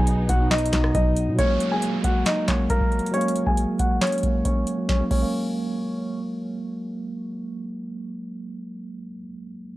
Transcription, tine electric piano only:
0, 0, Header, 1, 2, 480
1, 0, Start_track
1, 0, Key_signature, 6, "major"
1, 0, Tempo, 437956
1, 1519, Time_signature, 4, 2, 24, 8
1, 10705, End_track
2, 0, Start_track
2, 0, Title_t, "Tine electric piano"
2, 0, Program_c, 0, 4
2, 0, Control_c, 0, 64, 127
2, 0, Note_on_c, 0, 47, 102
2, 0, Note_on_c, 0, 54, 92
2, 0, Note_on_c, 0, 59, 114
2, 0, Note_on_c, 0, 63, 96
2, 363, Note_off_c, 0, 47, 0
2, 378, Note_off_c, 0, 54, 0
2, 394, Note_off_c, 0, 59, 0
2, 397, Note_on_c, 0, 47, 77
2, 429, Note_on_c, 0, 54, 73
2, 460, Note_off_c, 0, 63, 0
2, 460, Note_on_c, 0, 63, 85
2, 751, Note_off_c, 0, 47, 0
2, 767, Note_off_c, 0, 54, 0
2, 771, Note_on_c, 0, 47, 69
2, 783, Note_off_c, 0, 63, 0
2, 802, Note_on_c, 0, 54, 65
2, 834, Note_on_c, 0, 63, 83
2, 1452, Note_off_c, 0, 47, 0
2, 1467, Note_off_c, 0, 54, 0
2, 1483, Note_off_c, 0, 63, 0
2, 1483, Note_on_c, 0, 54, 95
2, 1514, Note_on_c, 0, 56, 89
2, 1534, Control_c, 0, 64, 0
2, 1545, Note_on_c, 0, 58, 111
2, 1751, Control_c, 0, 64, 127
2, 1834, Note_off_c, 0, 54, 0
2, 1850, Note_off_c, 0, 56, 0
2, 1854, Note_on_c, 0, 54, 72
2, 1865, Note_off_c, 0, 58, 0
2, 1885, Note_on_c, 0, 56, 62
2, 1916, Note_on_c, 0, 58, 75
2, 2644, Note_off_c, 0, 54, 0
2, 2660, Note_off_c, 0, 56, 0
2, 2676, Note_off_c, 0, 58, 0
2, 2689, Note_on_c, 0, 54, 80
2, 2721, Note_on_c, 0, 56, 65
2, 2752, Note_on_c, 0, 58, 82
2, 3371, Note_off_c, 0, 54, 0
2, 3387, Note_off_c, 0, 56, 0
2, 3403, Note_off_c, 0, 58, 0
2, 3413, Note_on_c, 0, 54, 99
2, 3444, Note_on_c, 0, 56, 93
2, 3475, Note_on_c, 0, 58, 118
2, 3751, Note_off_c, 0, 54, 0
2, 3764, Note_on_c, 0, 54, 72
2, 3775, Note_off_c, 0, 56, 0
2, 3791, Note_off_c, 0, 58, 0
2, 3796, Note_on_c, 0, 56, 65
2, 3827, Note_on_c, 0, 58, 74
2, 4560, Note_off_c, 0, 54, 0
2, 4576, Note_off_c, 0, 56, 0
2, 4591, Note_off_c, 0, 58, 0
2, 4610, Note_on_c, 0, 54, 74
2, 4642, Note_on_c, 0, 56, 65
2, 4673, Note_on_c, 0, 58, 81
2, 5219, Note_off_c, 0, 54, 0
2, 5233, Note_on_c, 0, 54, 83
2, 5307, Note_off_c, 0, 56, 0
2, 5323, Note_off_c, 0, 58, 0
2, 5358, Note_on_c, 0, 56, 78
2, 5374, Control_c, 0, 64, 0
2, 5425, Note_off_c, 0, 54, 0
2, 5473, Note_on_c, 0, 54, 83
2, 5484, Note_on_c, 0, 58, 92
2, 5492, Note_off_c, 0, 56, 0
2, 5560, Note_off_c, 0, 58, 0
2, 5562, Control_c, 0, 64, 127
2, 5599, Note_on_c, 0, 56, 75
2, 5724, Note_on_c, 0, 58, 93
2, 9771, Note_off_c, 0, 54, 0
2, 9897, Note_off_c, 0, 56, 0
2, 10023, Note_off_c, 0, 58, 0
2, 10705, End_track
0, 0, End_of_file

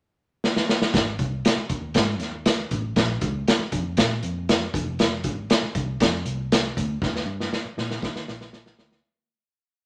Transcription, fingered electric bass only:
0, 0, Header, 1, 3, 480
1, 0, Start_track
1, 0, Key_signature, -4, "major"
1, 0, Tempo, 506329
1, 887, Time_signature, 4, 2, 24, 8
1, 9345, End_track
2, 0, Start_track
2, 0, Title_t, "Fingered electric bass"
2, 0, Program_c, 0, 33
2, 891, Note_on_c, 0, 32, 89
2, 1099, Note_off_c, 0, 32, 0
2, 1128, Note_on_c, 0, 36, 89
2, 1337, Note_off_c, 0, 36, 0
2, 1610, Note_on_c, 0, 39, 80
2, 1819, Note_off_c, 0, 39, 0
2, 1848, Note_on_c, 0, 44, 98
2, 2090, Note_off_c, 0, 44, 0
2, 2090, Note_on_c, 0, 39, 82
2, 2509, Note_off_c, 0, 39, 0
2, 2570, Note_on_c, 0, 33, 90
2, 2779, Note_off_c, 0, 33, 0
2, 2808, Note_on_c, 0, 34, 107
2, 3018, Note_off_c, 0, 34, 0
2, 3048, Note_on_c, 0, 37, 94
2, 3258, Note_off_c, 0, 37, 0
2, 3528, Note_on_c, 0, 41, 83
2, 3738, Note_off_c, 0, 41, 0
2, 3769, Note_on_c, 0, 46, 82
2, 3979, Note_off_c, 0, 46, 0
2, 4007, Note_on_c, 0, 41, 89
2, 4428, Note_off_c, 0, 41, 0
2, 4495, Note_on_c, 0, 29, 94
2, 4966, Note_off_c, 0, 29, 0
2, 4966, Note_on_c, 0, 32, 82
2, 5178, Note_off_c, 0, 32, 0
2, 5448, Note_on_c, 0, 36, 78
2, 5659, Note_off_c, 0, 36, 0
2, 5690, Note_on_c, 0, 41, 103
2, 5900, Note_off_c, 0, 41, 0
2, 5928, Note_on_c, 0, 36, 86
2, 6349, Note_off_c, 0, 36, 0
2, 6417, Note_on_c, 0, 38, 90
2, 6624, Note_off_c, 0, 38, 0
2, 6652, Note_on_c, 0, 39, 90
2, 6862, Note_off_c, 0, 39, 0
2, 6881, Note_on_c, 0, 43, 84
2, 7095, Note_off_c, 0, 43, 0
2, 7370, Note_on_c, 0, 46, 77
2, 7580, Note_off_c, 0, 46, 0
2, 7607, Note_on_c, 0, 51, 91
2, 7819, Note_off_c, 0, 51, 0
2, 7848, Note_on_c, 0, 34, 82
2, 8269, Note_off_c, 0, 34, 0
2, 8332, Note_on_c, 0, 38, 86
2, 8541, Note_off_c, 0, 38, 0
2, 9345, End_track
3, 0, Start_track
3, 0, Title_t, "Muted fingered electric bass strokes"
3, 1490, Note_on_c, 9, 29, 41
3, 1584, Note_off_c, 9, 29, 0
3, 3403, Note_on_c, 9, 29, 43
3, 3498, Note_off_c, 9, 29, 0
3, 5331, Note_on_c, 9, 29, 41
3, 5426, Note_off_c, 9, 29, 0
3, 7253, Note_on_c, 9, 29, 42
3, 7348, Note_off_c, 9, 29, 0
3, 9345, End_track
0, 0, End_of_file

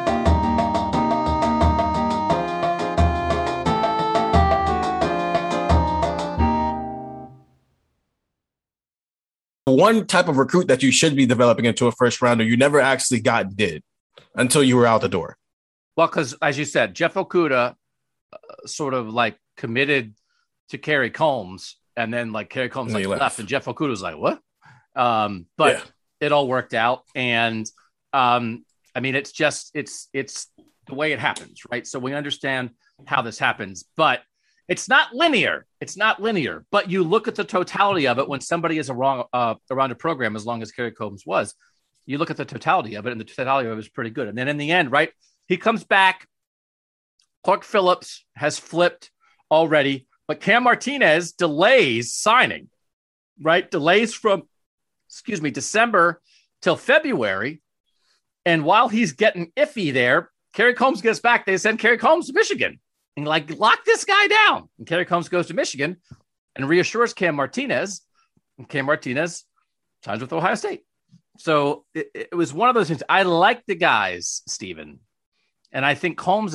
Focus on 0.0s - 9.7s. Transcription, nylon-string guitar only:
0, 0, Header, 1, 2, 480
1, 0, Start_track
1, 0, Key_signature, -3, "minor"
1, 0, Tempo, 680272
1, 660, Time_signature, 4, 2, 24, 8
1, 6822, End_track
2, 0, Start_track
2, 0, Title_t, "Nylon-string guitar"
2, 0, Program_c, 0, 24
2, 0, Note_on_c, 0, 48, 65
2, 46, Note_on_c, 0, 58, 57
2, 48, Note_on_c, 0, 63, 69
2, 55, Note_on_c, 0, 67, 70
2, 156, Note_off_c, 0, 48, 0
2, 178, Note_on_c, 0, 43, 68
2, 255, Note_off_c, 0, 58, 0
2, 257, Note_off_c, 0, 63, 0
2, 258, Note_off_c, 0, 67, 0
2, 301, Note_on_c, 0, 58, 59
2, 304, Note_on_c, 0, 63, 59
2, 306, Note_on_c, 0, 67, 64
2, 636, Note_off_c, 0, 43, 0
2, 642, Note_off_c, 0, 58, 0
2, 643, Note_off_c, 0, 63, 0
2, 645, Note_off_c, 0, 67, 0
2, 658, Note_on_c, 0, 48, 70
2, 661, Note_on_c, 0, 58, 56
2, 662, Note_on_c, 0, 63, 54
2, 666, Note_on_c, 0, 67, 64
2, 982, Note_off_c, 0, 58, 0
2, 984, Note_off_c, 0, 63, 0
2, 985, Note_off_c, 0, 67, 0
2, 1008, Note_on_c, 0, 58, 62
2, 1012, Note_on_c, 0, 63, 61
2, 1013, Note_on_c, 0, 67, 64
2, 1116, Note_off_c, 0, 48, 0
2, 1141, Note_on_c, 0, 43, 65
2, 1337, Note_off_c, 0, 58, 0
2, 1338, Note_off_c, 0, 63, 0
2, 1339, Note_off_c, 0, 67, 0
2, 1378, Note_on_c, 0, 58, 54
2, 1381, Note_on_c, 0, 63, 48
2, 1386, Note_on_c, 0, 67, 58
2, 1521, Note_off_c, 0, 58, 0
2, 1523, Note_off_c, 0, 63, 0
2, 1524, Note_off_c, 0, 67, 0
2, 1598, Note_off_c, 0, 43, 0
2, 1625, Note_on_c, 0, 53, 68
2, 1627, Note_on_c, 0, 60, 60
2, 1627, Note_on_c, 0, 63, 61
2, 1634, Note_on_c, 0, 68, 63
2, 1849, Note_off_c, 0, 60, 0
2, 1851, Note_off_c, 0, 63, 0
2, 1852, Note_off_c, 0, 68, 0
2, 1973, Note_on_c, 0, 60, 62
2, 1975, Note_on_c, 0, 63, 62
2, 1980, Note_on_c, 0, 68, 68
2, 2080, Note_off_c, 0, 53, 0
2, 2108, Note_on_c, 0, 48, 77
2, 2299, Note_off_c, 0, 60, 0
2, 2301, Note_off_c, 0, 63, 0
2, 2302, Note_off_c, 0, 68, 0
2, 2339, Note_on_c, 0, 60, 54
2, 2343, Note_on_c, 0, 63, 57
2, 2346, Note_on_c, 0, 68, 62
2, 2482, Note_off_c, 0, 60, 0
2, 2484, Note_off_c, 0, 63, 0
2, 2486, Note_off_c, 0, 68, 0
2, 2562, Note_off_c, 0, 48, 0
2, 2588, Note_on_c, 0, 52, 75
2, 2589, Note_on_c, 0, 57, 62
2, 2593, Note_on_c, 0, 67, 61
2, 2594, Note_on_c, 0, 61, 63
2, 2811, Note_off_c, 0, 57, 0
2, 2812, Note_off_c, 0, 61, 0
2, 2814, Note_off_c, 0, 67, 0
2, 2934, Note_on_c, 0, 57, 67
2, 2939, Note_on_c, 0, 61, 66
2, 2940, Note_on_c, 0, 67, 68
2, 3042, Note_off_c, 0, 52, 0
2, 3064, Note_on_c, 0, 52, 70
2, 3261, Note_off_c, 0, 57, 0
2, 3262, Note_off_c, 0, 61, 0
2, 3263, Note_off_c, 0, 67, 0
2, 3297, Note_on_c, 0, 57, 58
2, 3300, Note_on_c, 0, 61, 59
2, 3303, Note_on_c, 0, 67, 66
2, 3502, Note_off_c, 0, 57, 0
2, 3503, Note_off_c, 0, 61, 0
2, 3505, Note_off_c, 0, 67, 0
2, 3520, Note_off_c, 0, 52, 0
2, 3544, Note_on_c, 0, 53, 71
2, 3546, Note_on_c, 0, 60, 60
2, 3548, Note_on_c, 0, 62, 61
2, 3552, Note_on_c, 0, 68, 68
2, 3866, Note_off_c, 0, 60, 0
2, 3868, Note_off_c, 0, 62, 0
2, 3868, Note_off_c, 0, 68, 0
2, 3891, Note_on_c, 0, 60, 69
2, 3894, Note_on_c, 0, 62, 70
2, 3898, Note_on_c, 0, 68, 81
2, 4000, Note_off_c, 0, 53, 0
2, 4027, Note_on_c, 0, 53, 75
2, 4219, Note_off_c, 0, 60, 0
2, 4220, Note_off_c, 0, 62, 0
2, 4222, Note_off_c, 0, 68, 0
2, 4262, Note_on_c, 0, 60, 60
2, 4264, Note_on_c, 0, 62, 58
2, 4270, Note_on_c, 0, 68, 65
2, 4464, Note_off_c, 0, 60, 0
2, 4466, Note_off_c, 0, 62, 0
2, 4467, Note_off_c, 0, 68, 0
2, 4481, Note_off_c, 0, 53, 0
2, 4503, Note_on_c, 0, 48, 65
2, 4507, Note_on_c, 0, 58, 67
2, 4512, Note_on_c, 0, 63, 68
2, 4517, Note_on_c, 0, 67, 63
2, 5103, Note_off_c, 0, 48, 0
2, 5103, Note_off_c, 0, 58, 0
2, 5103, Note_off_c, 0, 63, 0
2, 5103, Note_off_c, 0, 67, 0
2, 6822, End_track
0, 0, End_of_file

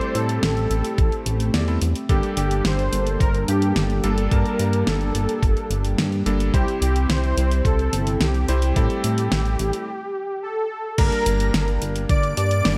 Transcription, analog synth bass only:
0, 0, Header, 1, 2, 480
1, 0, Start_track
1, 0, Tempo, 555556
1, 1809, Time_signature, 4, 2, 24, 8
1, 11034, End_track
2, 0, Start_track
2, 0, Title_t, "Analog synth bass"
2, 0, Program_c, 0, 38
2, 127, Note_on_c, 0, 45, 79
2, 341, Note_off_c, 0, 45, 0
2, 366, Note_on_c, 0, 33, 96
2, 580, Note_off_c, 0, 33, 0
2, 607, Note_on_c, 0, 33, 90
2, 714, Note_off_c, 0, 33, 0
2, 849, Note_on_c, 0, 33, 73
2, 955, Note_off_c, 0, 33, 0
2, 1088, Note_on_c, 0, 33, 98
2, 1301, Note_off_c, 0, 33, 0
2, 1328, Note_on_c, 0, 40, 82
2, 1541, Note_off_c, 0, 40, 0
2, 1568, Note_on_c, 0, 40, 90
2, 1675, Note_off_c, 0, 40, 0
2, 1807, Note_on_c, 0, 31, 97
2, 1915, Note_off_c, 0, 31, 0
2, 2048, Note_on_c, 0, 31, 98
2, 2261, Note_off_c, 0, 31, 0
2, 2289, Note_on_c, 0, 31, 101
2, 2502, Note_off_c, 0, 31, 0
2, 2529, Note_on_c, 0, 31, 97
2, 2742, Note_off_c, 0, 31, 0
2, 2767, Note_on_c, 0, 31, 82
2, 2981, Note_off_c, 0, 31, 0
2, 3009, Note_on_c, 0, 43, 92
2, 3222, Note_off_c, 0, 43, 0
2, 3248, Note_on_c, 0, 31, 105
2, 3461, Note_off_c, 0, 31, 0
2, 3487, Note_on_c, 0, 31, 91
2, 3701, Note_off_c, 0, 31, 0
2, 3727, Note_on_c, 0, 43, 86
2, 3835, Note_off_c, 0, 43, 0
2, 3970, Note_on_c, 0, 43, 82
2, 4182, Note_off_c, 0, 43, 0
2, 4209, Note_on_c, 0, 31, 98
2, 4422, Note_off_c, 0, 31, 0
2, 4447, Note_on_c, 0, 31, 93
2, 4555, Note_off_c, 0, 31, 0
2, 4689, Note_on_c, 0, 31, 76
2, 4796, Note_off_c, 0, 31, 0
2, 4928, Note_on_c, 0, 31, 97
2, 5142, Note_off_c, 0, 31, 0
2, 5170, Note_on_c, 0, 43, 93
2, 5382, Note_off_c, 0, 43, 0
2, 5409, Note_on_c, 0, 31, 100
2, 5622, Note_off_c, 0, 31, 0
2, 5649, Note_on_c, 0, 36, 98
2, 5756, Note_off_c, 0, 36, 0
2, 5889, Note_on_c, 0, 36, 100
2, 6102, Note_off_c, 0, 36, 0
2, 6128, Note_on_c, 0, 36, 108
2, 6341, Note_off_c, 0, 36, 0
2, 6370, Note_on_c, 0, 36, 101
2, 6583, Note_off_c, 0, 36, 0
2, 6609, Note_on_c, 0, 36, 82
2, 6822, Note_off_c, 0, 36, 0
2, 6850, Note_on_c, 0, 31, 89
2, 7062, Note_off_c, 0, 31, 0
2, 7090, Note_on_c, 0, 36, 101
2, 7302, Note_off_c, 0, 36, 0
2, 7330, Note_on_c, 0, 36, 92
2, 7543, Note_off_c, 0, 36, 0
2, 7569, Note_on_c, 0, 45, 84
2, 7676, Note_off_c, 0, 45, 0
2, 7812, Note_on_c, 0, 45, 82
2, 8023, Note_off_c, 0, 45, 0
2, 8050, Note_on_c, 0, 33, 100
2, 8262, Note_off_c, 0, 33, 0
2, 8291, Note_on_c, 0, 33, 94
2, 8397, Note_off_c, 0, 33, 0
2, 9489, Note_on_c, 0, 31, 96
2, 9595, Note_off_c, 0, 31, 0
2, 9731, Note_on_c, 0, 31, 103
2, 9943, Note_off_c, 0, 31, 0
2, 9970, Note_on_c, 0, 31, 104
2, 10182, Note_off_c, 0, 31, 0
2, 10212, Note_on_c, 0, 31, 100
2, 10423, Note_off_c, 0, 31, 0
2, 10449, Note_on_c, 0, 31, 88
2, 10662, Note_off_c, 0, 31, 0
2, 10692, Note_on_c, 0, 43, 94
2, 10903, Note_off_c, 0, 43, 0
2, 10933, Note_on_c, 0, 31, 103
2, 11034, Note_off_c, 0, 31, 0
2, 11034, End_track
0, 0, End_of_file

